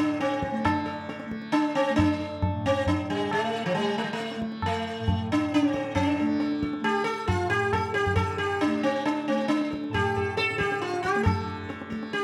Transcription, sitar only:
Already playing: D4 A4
0.20 C4 A4
0.65 D4
0.86 A4
1.09 A4
1.52 D4
1.75 C4
1.96 D4
2.20 A4
2.66 C4
2.88 D4
3.10 G3
3.33 A3
3.55 A4
3.66 F3
3.74 G3
3.98 A3
4.04 G3
4.13 A3
4.66 A3
5.32 D4
5.54 C#4
5.69 C4
5.76 A4
5.95 D4
6.20 A4
6.40 A4
6.62 A4
6.84 G4
7.04 A4
7.28 F4
7.50 G4
7.73 A4
7.94 G4
8.16 A4
8.38 G4
8.61 D4
8.83 C4
9.05 D4
9.28 C4
9.48 D4
9.70 A4
9.93 G4 A4
10.16 A4
10.37 A4
10.58 G4 A4
10.81 F4 A4
11.03 G4
11.23 A4
11.69 A4
11.90 A4
12.13 G4

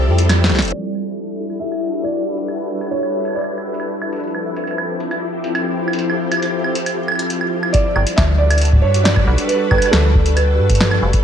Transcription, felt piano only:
Already playing: G4
0.72 D5
1.60 E5
2.04 D5
2.91 C#5
3.35 D5
7.73 D5
8.16 E5
8.38 D5
8.82 C#5
9.04 D5
9.47 B4
9.91 A4
10.35 B4

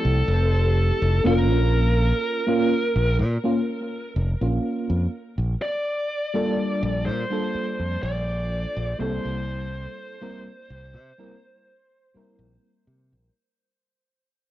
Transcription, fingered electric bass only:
0.05 C2
0.28 F1
1.02 F1
1.25 F1
1.50 A#1
2.95 A#1
3.19 A#2
4.16 F1
4.41 A#1
4.90 F2
5.38 A#1
6.83 A#1
7.07 A#2
7.55 muted fingered electric bass stroke
7.80 F2
8.03 A#1
8.77 A#1
9.00 C2
9.25 C2
10.70 C2
10.94 C3
12.15 muted fingered electric bass stroke
12.39 A#1
12.87 C3
13.12 A#1

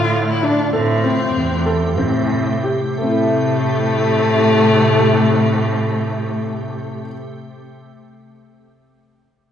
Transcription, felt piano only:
Already playing: A4
0.43 D4
0.73 A4
1.04 C4
1.66 A4
1.98 C4
2.64 G4
2.98 A3 C4
3.06 E4 A4

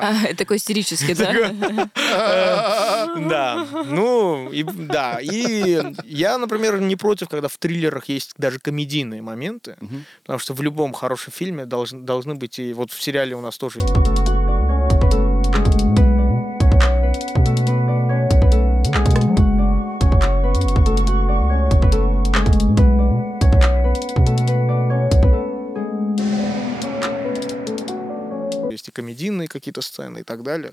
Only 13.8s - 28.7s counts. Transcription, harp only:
Already playing: B3 C#4 F#4 G#4 B4 C#5 F#5
14.05 A3 A4
14.26 F#4 F#5
14.48 D4 D5
14.69 C#4 C#5
15.01 B3 B4
15.11 A3 A4
15.54 G#3 G#4
15.97 B3 B4
16.18 D4 D5
16.60 C#4 C#5
17.03 B3 B4
17.45 A3 A4
17.67 B3 B4
17.88 D4 D5
18.09 C#4 C#5
18.42 B3 B4
18.52 A3 A4
18.94 G#3 G#4
19.37 F#4 F#5
19.58 D4 D5
20.01 C#4 C#5
20.43 B3 B4
20.86 A3 A4
21.07 F#4 F#5
21.28 D4 D5
21.50 C#4 C#5
21.82 B3 B4
21.92 A3 A4
22.35 G#3 G#4
22.77 B3 B4
22.99 D4 D5
23.41 C#4 C#5
23.84 B3 B4
24.26 A3 A4
24.48 B3 B4
24.69 D4 D5
24.90 C#4 C#5
25.23 B3 B4
25.33 A3 A4
25.75 G#3 G#4
26.18 F#4 F#5
26.39 D4 D5
26.82 C#4 C#5
27.24 B3 B4
27.67 A3 A4
27.88 F#4 F#5
28.09 D4 D5
28.31 C#4 C#5
28.63 B3 B4

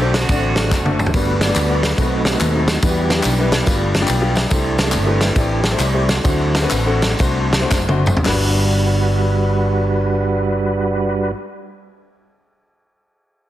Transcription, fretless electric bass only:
Already playing: B1
0.29 A1
0.71 F#1
1.14 G1
1.55 D2
1.98 B1
2.40 D#2
2.83 E2
3.25 B1
3.67 G1
4.09 B1
4.52 C2
4.93 G1
5.36 A1
5.79 C2
6.25 D2
6.71 A1
7.20 C2
7.71 F#1
8.26 G1

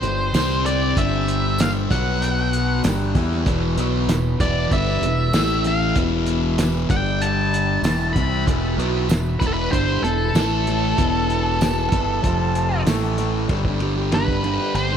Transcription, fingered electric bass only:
0.02 G1
0.33 C2
0.97 G1
1.91 B1
2.84 G1
3.15 E2
3.46 E1
3.76 B1
4.07 E1
4.39 E1
4.71 G1
5.02 E1
5.33 A1
5.96 E1
6.90 G1
7.82 E1
8.16 C2
8.47 E1
8.77 B1
9.09 E1
9.41 E1
9.73 G1
10.02 E1
10.33 A1
10.98 E1
11.92 G1
12.24 F1
12.86 A1
13.49 G1
14.74 G1

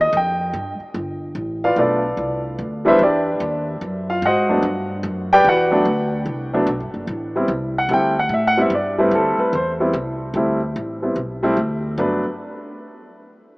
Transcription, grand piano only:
0.01 D#5
0.17 G5
1.64 F4 B4 D5 F5
1.77 A3 B3 D4 F4 A4 B4 D5
2.85 G3 B3 D4 E4 B4 C5 E5
3.03 D4 G4 B4 D5
4.10 F4 F5
4.25 F#4 C5 D#5 F#5
4.49 F#3 A3 B3 D4
5.33 G4 B4 D5 G5
5.49 F#4 B4 D5 F#5
5.71 F#3 A3 B3 D4
6.53 F#3 A3 B3 D4
7.36 G3 B3 C4 E4
7.78 F#5
7.90 G3 A3 C4 E4 G5
8.19 F#5
8.34 E5
8.47 F#5
8.57 G3 B3 C4 E4 E5
8.75 D5
8.98 G3 A3 C4 E4 B4
9.15 A4
9.40 B4
9.55 C5
9.80 G3 B3 C4 E4
10.35 G3 A3 C4 E4
11.02 G3 B3 C4 E4
11.43 G3 A3 C4 E4
11.98 F#3 A3 B3 D4 B4

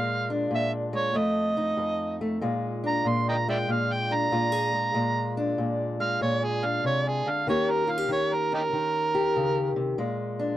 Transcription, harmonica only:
Already playing: F5
0.55 E5
0.96 C#5
1.17 D#5
2.88 A#5
3.08 C6
3.29 D#5 G5 A#5
3.49 D5 E5 G5
3.72 F5
3.92 G5
4.14 A#5
6.01 F5
6.22 C#5
6.44 G#4
6.65 F5
6.86 C#5
7.08 G#4
7.30 F5
7.49 C#5
7.71 A#4
7.91 F5
8.12 C#5
8.34 A#4
8.54 D#4 G4 A#4

